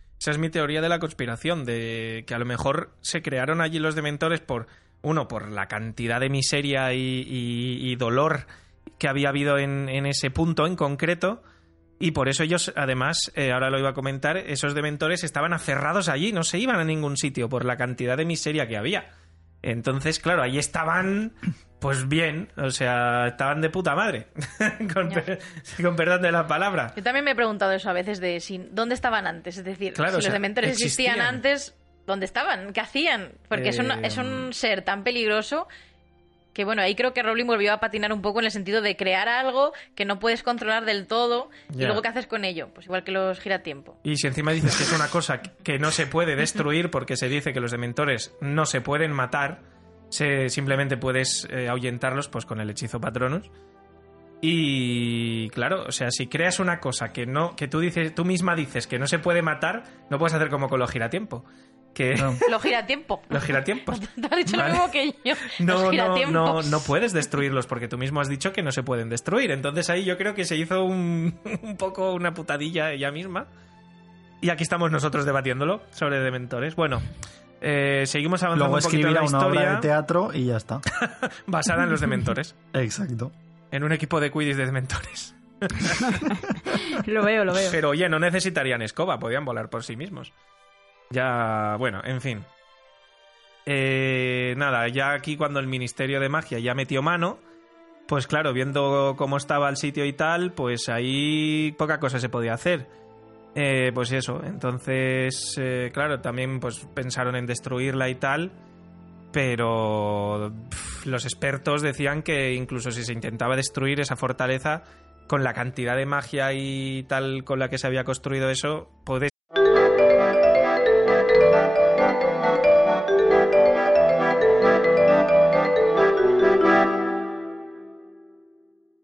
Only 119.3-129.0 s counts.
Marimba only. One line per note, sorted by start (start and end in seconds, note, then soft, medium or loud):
119.56 119.65 G4 medium
119.65 119.75 A4 medium
119.76 119.98 B4 medium
119.99 120.09 D5 medium
120.10 120.31 C5 medium
120.33 120.42 D5 medium
120.43 120.53 E5 medium
120.55 120.76 C5 medium
120.77 120.85 B4 medium
120.86 121.06 A4 medium
121.08 121.28 B4 medium
121.29 121.34 A4 medium
121.29 121.32 B4 medium
121.35 121.41 B4 medium
121.41 121.52 D5 medium
121.53 121.75 E5 medium
121.76 121.98 D5 medium
121.98 122.08 C5 medium
122.09 122.19 B4 medium
122.21 122.43 C5 medium
122.43 122.54 B4 medium
122.55 122.60 C5 medium
122.64 123.09 D5 medium
123.08 123.20 G4 medium
123.19 123.30 A4 medium
123.31 123.53 B4 medium
123.53 123.64 D5 medium
123.66 123.85 C5 medium
123.86 123.96 D5 medium
123.96 124.08 E5 medium
124.09 124.29 C5 medium
124.31 124.42 B4 medium
124.41 124.64 A4 medium
124.62 124.72 B4 medium
124.84 124.96 B4 medium
124.97 125.08 D5 medium
125.08 125.31 E5 medium
125.29 125.52 D5 medium
125.53 125.64 C5 medium
125.65 125.74 B4 medium
125.76 125.98 A4 medium
125.97 126.19 G4 medium
126.17 126.27 F#4 medium
126.39 126.60 G4 medium
126.61 126.82 E4 medium